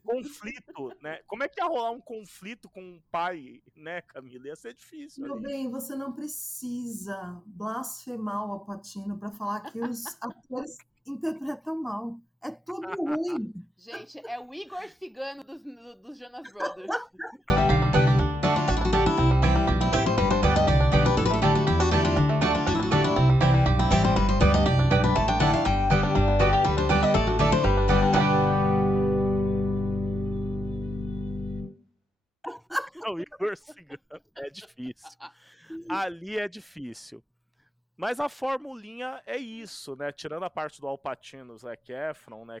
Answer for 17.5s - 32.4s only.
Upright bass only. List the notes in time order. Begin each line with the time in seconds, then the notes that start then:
Already playing: A1
17.69 B1
17.94 C2
18.18 D2
18.68 A1
19.18 C2
19.68 B1
19.92 A1
20.17 G1
20.42 D2
20.67 C2
20.92 B1
21.17 A1
21.68 E2
22.17 D2
22.67 A1
23.16 C2
23.41 C2
23.66 B1
23.91 A1
24.16 G1
24.41 D2
24.66 C2
24.91 B1
25.15 A1
25.66 G1
26.15 G1
26.65 D2
27.14 A1
27.64 G1
28.13 G1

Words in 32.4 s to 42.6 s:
É o Igor Cigano. É difícil. Ali é difícil. Mas a formulinha é isso, né? Tirando a parte do Alpatino, Zac Efron, né?